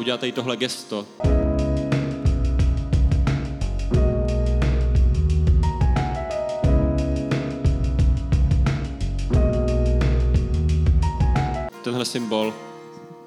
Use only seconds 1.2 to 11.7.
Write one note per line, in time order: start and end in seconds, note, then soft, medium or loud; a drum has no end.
1.23 1.76 C#2 loud
1.23 3.89 C#3 medium
1.23 3.90 G#3 medium
1.23 3.91 B3 medium
1.23 3.91 E4 medium
1.23 kick loud
1.23 closed hi-hat medium
1.29 3.92 D#5 medium
1.59 closed hi-hat medium
1.77 closed hi-hat soft
1.92 snare loud
1.92 closed hi-hat loud
2.11 closed hi-hat soft
2.25 2.77 B1 medium
2.25 kick medium
2.25 closed hi-hat medium
2.45 closed hi-hat soft
2.59 kick medium
2.59 closed hi-hat medium
2.77 closed hi-hat soft
2.93 3.19 C#2 medium
2.93 kick loud
2.93 closed hi-hat medium
3.11 kick medium
3.11 closed hi-hat medium
3.27 snare loud
3.27 closed hi-hat medium
3.45 closed hi-hat soft
3.61 3.87 F#1 medium
3.61 closed hi-hat medium
3.79 closed hi-hat medium
3.91 5.15 B1 loud
3.91 6.58 B2 medium
3.91 6.59 G#3 medium
3.91 6.60 A#3 medium
3.91 6.60 F#4 medium
3.91 kick loud
3.91 closed hi-hat medium
3.96 6.28 D#5 medium
4.28 closed hi-hat medium
4.46 closed hi-hat medium
4.62 snare loud
4.62 closed hi-hat loud
4.81 closed hi-hat soft
4.95 kick medium
4.95 closed hi-hat medium
5.15 5.66 D#2 medium
5.15 closed hi-hat soft
5.30 closed hi-hat medium
5.47 kick medium
5.47 closed hi-hat soft
5.63 5.80 A#5 medium
5.63 closed hi-hat medium
5.81 5.93 B1 medium
5.81 5.95 G#5 medium
5.81 kick medium
5.81 closed hi-hat soft
5.96 6.13 F#5 medium
5.96 snare loud
5.96 closed hi-hat medium
6.15 6.29 E5 medium
6.15 closed hi-hat soft
6.30 6.61 D#5 medium
6.30 closed hi-hat medium
6.49 closed hi-hat medium
6.62 7.16 C#2 loud
6.62 9.29 C#3 medium
6.62 9.29 G#3 medium
6.62 9.30 B3 medium
6.62 kick loud
6.62 closed hi-hat medium
6.66 9.31 E4 medium
6.66 9.31 D#5 medium
6.98 closed hi-hat medium
7.16 closed hi-hat medium
7.31 snare loud
7.31 closed hi-hat medium
7.51 closed hi-hat soft
7.65 8.17 B1 medium
7.65 kick medium
7.65 closed hi-hat medium
7.84 closed hi-hat soft
7.99 kick medium
7.99 closed hi-hat medium
8.17 closed hi-hat soft
8.32 8.58 C#2 medium
8.32 kick medium
8.32 closed hi-hat medium
8.51 kick medium
8.51 closed hi-hat soft
8.66 snare loud
8.66 closed hi-hat medium
8.85 closed hi-hat soft
9.01 9.26 F#1 medium
9.01 closed hi-hat medium
9.19 closed hi-hat medium
9.30 10.54 B1 loud
9.30 11.69 B2 medium
9.30 11.69 G#3 medium
9.30 11.69 A#3 medium
9.30 kick loud
9.30 closed hi-hat medium
9.34 11.69 F#4 medium
9.34 11.68 D#5 medium
9.53 closed hi-hat soft
9.68 closed hi-hat medium
9.86 closed hi-hat soft
10.01 snare loud
10.01 closed hi-hat loud
10.20 closed hi-hat soft
10.34 kick medium
10.34 closed hi-hat medium
10.54 11.05 D#2 medium
10.54 closed hi-hat soft
10.69 closed hi-hat medium
10.86 kick medium
10.86 closed hi-hat soft
11.02 11.20 A#5 medium
11.02 closed hi-hat medium
11.20 11.32 B1 medium
11.20 11.34 G#5 medium
11.20 kick medium
11.20 closed hi-hat medium
11.35 11.53 F#5 medium
11.35 snare loud
11.35 closed hi-hat medium
11.54 11.69 E5 medium
11.54 closed hi-hat soft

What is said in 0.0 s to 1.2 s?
udělat tady tohle gesto,